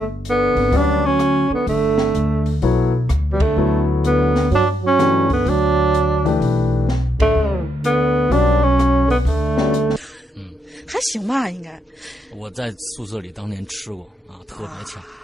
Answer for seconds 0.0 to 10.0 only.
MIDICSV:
0, 0, Header, 1, 7, 480
1, 0, Start_track
1, 0, Tempo, 473934
1, 1695, Time_signature, 4, 2, 24, 8
1, 10090, End_track
2, 0, Start_track
2, 0, Title_t, "Grand piano"
2, 0, Program_c, 0, 0
2, 736, Note_on_c, 0, 55, 52
2, 737, Note_on_c, 0, 66, 47
2, 741, Note_on_c, 0, 61, 50
2, 743, Note_on_c, 0, 74, 63
2, 746, Note_on_c, 0, 71, 47
2, 1019, Note_off_c, 0, 55, 0
2, 1020, Note_off_c, 0, 66, 0
2, 1022, Note_off_c, 0, 61, 0
2, 1023, Note_off_c, 0, 74, 0
2, 1024, Note_off_c, 0, 71, 0
2, 2659, Note_on_c, 0, 59, 56
2, 2664, Note_on_c, 0, 54, 62
2, 2665, Note_on_c, 0, 69, 52
2, 2666, Note_on_c, 0, 73, 63
2, 2668, Note_on_c, 0, 64, 56
2, 2940, Note_off_c, 0, 59, 0
2, 2943, Note_off_c, 0, 54, 0
2, 2943, Note_off_c, 0, 69, 0
2, 2944, Note_off_c, 0, 73, 0
2, 2945, Note_off_c, 0, 64, 0
2, 3621, Note_on_c, 0, 54, 50
2, 3622, Note_on_c, 0, 59, 46
2, 3624, Note_on_c, 0, 69, 48
2, 3626, Note_on_c, 0, 73, 57
2, 3627, Note_on_c, 0, 64, 45
2, 4349, Note_off_c, 0, 54, 0
2, 4350, Note_off_c, 0, 59, 0
2, 4351, Note_off_c, 0, 69, 0
2, 4352, Note_off_c, 0, 73, 0
2, 4353, Note_off_c, 0, 64, 0
2, 5056, Note_on_c, 0, 57, 45
2, 5058, Note_on_c, 0, 52, 50
2, 5059, Note_on_c, 0, 62, 49
2, 5060, Note_on_c, 0, 67, 46
2, 5061, Note_on_c, 0, 71, 59
2, 5338, Note_off_c, 0, 57, 0
2, 5339, Note_off_c, 0, 52, 0
2, 5340, Note_off_c, 0, 62, 0
2, 5340, Note_off_c, 0, 67, 0
2, 5341, Note_off_c, 0, 71, 0
2, 6328, Note_on_c, 0, 57, 56
2, 6328, Note_on_c, 0, 62, 59
2, 6330, Note_on_c, 0, 52, 60
2, 6334, Note_on_c, 0, 67, 59
2, 6334, Note_on_c, 0, 71, 63
2, 6940, Note_off_c, 0, 57, 0
2, 6940, Note_off_c, 0, 62, 0
2, 6941, Note_off_c, 0, 52, 0
2, 6943, Note_off_c, 0, 67, 0
2, 6943, Note_off_c, 0, 71, 0
2, 8422, Note_on_c, 0, 61, 49
2, 8423, Note_on_c, 0, 66, 51
2, 8424, Note_on_c, 0, 71, 51
2, 8424, Note_on_c, 0, 74, 59
2, 8425, Note_on_c, 0, 55, 50
2, 8701, Note_off_c, 0, 61, 0
2, 8702, Note_off_c, 0, 66, 0
2, 8702, Note_off_c, 0, 74, 0
2, 8703, Note_off_c, 0, 55, 0
2, 8703, Note_off_c, 0, 71, 0
2, 9695, Note_on_c, 0, 61, 53
2, 9697, Note_on_c, 0, 71, 47
2, 9698, Note_on_c, 0, 55, 51
2, 9703, Note_on_c, 0, 66, 46
2, 9704, Note_on_c, 0, 74, 62
2, 9840, Note_off_c, 0, 61, 0
2, 9841, Note_off_c, 0, 71, 0
2, 9842, Note_off_c, 0, 55, 0
2, 9845, Note_off_c, 0, 66, 0
2, 9845, Note_off_c, 0, 74, 0
2, 10090, End_track
3, 0, Start_track
3, 0, Title_t, "Tenor saxophone"
3, 0, Program_c, 1, 66
3, 299, Note_on_c, 1, 59, 85
3, 771, Note_on_c, 1, 62, 95
3, 786, Note_off_c, 1, 59, 0
3, 1073, Note_on_c, 1, 61, 90
3, 1088, Note_off_c, 1, 62, 0
3, 1541, Note_off_c, 1, 61, 0
3, 1557, Note_on_c, 1, 59, 69
3, 1698, Note_off_c, 1, 59, 0
3, 1711, Note_on_c, 1, 57, 72
3, 2622, Note_off_c, 1, 57, 0
3, 3370, Note_on_c, 1, 55, 68
3, 3466, Note_on_c, 1, 57, 83
3, 3481, Note_off_c, 1, 55, 0
3, 3938, Note_off_c, 1, 57, 0
3, 4116, Note_on_c, 1, 59, 87
3, 4552, Note_off_c, 1, 59, 0
3, 4608, Note_on_c, 1, 62, 90
3, 4742, Note_off_c, 1, 62, 0
3, 4928, Note_on_c, 1, 61, 94
3, 5356, Note_off_c, 1, 61, 0
3, 5401, Note_on_c, 1, 59, 72
3, 5559, Note_on_c, 1, 62, 89
3, 5574, Note_off_c, 1, 59, 0
3, 6506, Note_off_c, 1, 62, 0
3, 7309, Note_on_c, 1, 57, 87
3, 7746, Note_off_c, 1, 57, 0
3, 7956, Note_on_c, 1, 59, 87
3, 8426, Note_on_c, 1, 62, 95
3, 8442, Note_off_c, 1, 59, 0
3, 8743, Note_on_c, 1, 61, 85
3, 8758, Note_off_c, 1, 62, 0
3, 9216, Note_off_c, 1, 61, 0
3, 9221, Note_on_c, 1, 59, 70
3, 9292, Note_off_c, 1, 59, 0
3, 9387, Note_on_c, 1, 57, 78
3, 10090, Note_off_c, 1, 57, 0
3, 10090, End_track
4, 0, Start_track
4, 0, Title_t, "Trombone"
4, 0, Program_c, 2, 57
4, 289, Note_on_c, 2, 50, 75
4, 753, Note_on_c, 2, 54, 86
4, 768, Note_off_c, 2, 50, 0
4, 1063, Note_off_c, 2, 54, 0
4, 1063, Note_on_c, 2, 54, 74
4, 1525, Note_off_c, 2, 54, 0
4, 1531, Note_on_c, 2, 50, 64
4, 1684, Note_off_c, 2, 50, 0
4, 1697, Note_on_c, 2, 50, 65
4, 2615, Note_off_c, 2, 50, 0
4, 3356, Note_on_c, 2, 47, 57
4, 3455, Note_on_c, 2, 50, 77
4, 3470, Note_off_c, 2, 47, 0
4, 3932, Note_off_c, 2, 50, 0
4, 4090, Note_on_c, 2, 50, 76
4, 4538, Note_off_c, 2, 50, 0
4, 4570, Note_on_c, 2, 54, 78
4, 4712, Note_off_c, 2, 54, 0
4, 4884, Note_on_c, 2, 54, 78
4, 5333, Note_off_c, 2, 54, 0
4, 5370, Note_on_c, 2, 50, 66
4, 5535, Note_on_c, 2, 54, 81
4, 5550, Note_off_c, 2, 50, 0
4, 6494, Note_off_c, 2, 54, 0
4, 7286, Note_on_c, 2, 50, 68
4, 7733, Note_off_c, 2, 50, 0
4, 7924, Note_on_c, 2, 50, 73
4, 8402, Note_on_c, 2, 54, 80
4, 8417, Note_off_c, 2, 50, 0
4, 8708, Note_off_c, 2, 54, 0
4, 8708, Note_on_c, 2, 54, 83
4, 9187, Note_off_c, 2, 54, 0
4, 9193, Note_on_c, 2, 50, 60
4, 9271, Note_off_c, 2, 50, 0
4, 9367, Note_on_c, 2, 50, 68
4, 10090, Note_off_c, 2, 50, 0
4, 10090, End_track
5, 0, Start_track
5, 0, Title_t, "Upright bass"
5, 0, Program_c, 3, 32
5, 0, Note_on_c, 3, 31, 78
5, 523, Note_off_c, 3, 31, 0
5, 557, Note_on_c, 3, 32, 59
5, 717, Note_off_c, 3, 32, 0
5, 722, Note_on_c, 3, 38, 72
5, 1483, Note_off_c, 3, 38, 0
5, 1686, Note_on_c, 3, 31, 74
5, 2136, Note_off_c, 3, 31, 0
5, 2169, Note_on_c, 3, 38, 73
5, 2618, Note_off_c, 3, 38, 0
5, 2654, Note_on_c, 3, 35, 70
5, 3101, Note_off_c, 3, 35, 0
5, 3134, Note_on_c, 3, 38, 66
5, 3581, Note_off_c, 3, 38, 0
5, 3610, Note_on_c, 3, 38, 75
5, 4531, Note_off_c, 3, 38, 0
5, 4568, Note_on_c, 3, 43, 68
5, 5490, Note_off_c, 3, 43, 0
5, 5524, Note_on_c, 3, 38, 79
5, 6448, Note_off_c, 3, 38, 0
5, 6484, Note_on_c, 3, 35, 68
5, 7243, Note_off_c, 3, 35, 0
5, 7286, Note_on_c, 3, 33, 66
5, 7437, Note_off_c, 3, 33, 0
5, 7443, Note_on_c, 3, 38, 77
5, 8368, Note_off_c, 3, 38, 0
5, 8405, Note_on_c, 3, 35, 70
5, 9329, Note_off_c, 3, 35, 0
5, 9369, Note_on_c, 3, 38, 80
5, 10090, Note_off_c, 3, 38, 0
5, 10090, End_track
6, 0, Start_track
6, 0, Title_t, "Muted upright bass strokes"
6, 1517, Note_on_c, 9, 29, 39
6, 1619, Note_off_c, 9, 29, 0
6, 10090, End_track
7, 0, Start_track
7, 0, Title_t, "Drums"
7, 253, Note_on_c, 9, 42, 42
7, 354, Note_off_c, 9, 42, 0
7, 573, Note_on_c, 9, 46, 32
7, 674, Note_off_c, 9, 46, 0
7, 732, Note_on_c, 9, 46, 39
7, 833, Note_off_c, 9, 46, 0
7, 1208, Note_on_c, 9, 37, 52
7, 1210, Note_on_c, 9, 42, 46
7, 1309, Note_off_c, 9, 37, 0
7, 1311, Note_off_c, 9, 42, 0
7, 1693, Note_on_c, 9, 46, 39
7, 1794, Note_off_c, 9, 46, 0
7, 2002, Note_on_c, 9, 38, 53
7, 2104, Note_off_c, 9, 38, 0
7, 2174, Note_on_c, 9, 42, 46
7, 2275, Note_off_c, 9, 42, 0
7, 2490, Note_on_c, 9, 46, 30
7, 2591, Note_off_c, 9, 46, 0
7, 2653, Note_on_c, 9, 46, 37
7, 2754, Note_off_c, 9, 46, 0
7, 3133, Note_on_c, 9, 37, 53
7, 3135, Note_on_c, 9, 42, 48
7, 3234, Note_off_c, 9, 37, 0
7, 3236, Note_off_c, 9, 42, 0
7, 3444, Note_on_c, 9, 51, 56
7, 3446, Note_on_c, 9, 36, 66
7, 3546, Note_off_c, 9, 51, 0
7, 3547, Note_off_c, 9, 36, 0
7, 4096, Note_on_c, 9, 42, 45
7, 4197, Note_off_c, 9, 42, 0
7, 4412, Note_on_c, 9, 38, 42
7, 4414, Note_on_c, 9, 46, 32
7, 4513, Note_off_c, 9, 38, 0
7, 4515, Note_off_c, 9, 46, 0
7, 4573, Note_on_c, 9, 46, 39
7, 4674, Note_off_c, 9, 46, 0
7, 5055, Note_on_c, 9, 37, 53
7, 5055, Note_on_c, 9, 38, 36
7, 5058, Note_on_c, 9, 42, 45
7, 5157, Note_off_c, 9, 37, 0
7, 5157, Note_off_c, 9, 38, 0
7, 5159, Note_off_c, 9, 42, 0
7, 5365, Note_on_c, 9, 46, 31
7, 5367, Note_on_c, 9, 36, 42
7, 5467, Note_off_c, 9, 46, 0
7, 5469, Note_off_c, 9, 36, 0
7, 5533, Note_on_c, 9, 46, 37
7, 5635, Note_off_c, 9, 46, 0
7, 6020, Note_on_c, 9, 42, 42
7, 6121, Note_off_c, 9, 42, 0
7, 6338, Note_on_c, 9, 46, 31
7, 6439, Note_off_c, 9, 46, 0
7, 6500, Note_on_c, 9, 46, 38
7, 6602, Note_off_c, 9, 46, 0
7, 6974, Note_on_c, 9, 38, 36
7, 7076, Note_off_c, 9, 38, 0
7, 7289, Note_on_c, 9, 36, 66
7, 7291, Note_on_c, 9, 51, 57
7, 7390, Note_off_c, 9, 36, 0
7, 7393, Note_off_c, 9, 51, 0
7, 7942, Note_on_c, 9, 42, 46
7, 8043, Note_off_c, 9, 42, 0
7, 8422, Note_on_c, 9, 46, 41
7, 8523, Note_off_c, 9, 46, 0
7, 8905, Note_on_c, 9, 37, 54
7, 8907, Note_on_c, 9, 42, 45
7, 9007, Note_off_c, 9, 37, 0
7, 9009, Note_off_c, 9, 42, 0
7, 9220, Note_on_c, 9, 46, 35
7, 9321, Note_off_c, 9, 46, 0
7, 9384, Note_on_c, 9, 46, 41
7, 9486, Note_off_c, 9, 46, 0
7, 9699, Note_on_c, 9, 38, 43
7, 9800, Note_off_c, 9, 38, 0
7, 9862, Note_on_c, 9, 42, 46
7, 9964, Note_off_c, 9, 42, 0
7, 10025, Note_on_c, 9, 38, 28
7, 10090, Note_off_c, 9, 38, 0
7, 10090, End_track
0, 0, End_of_file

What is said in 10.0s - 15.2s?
嗯，还行吧，应该。我在宿舍里当年吃过啊，特别呛，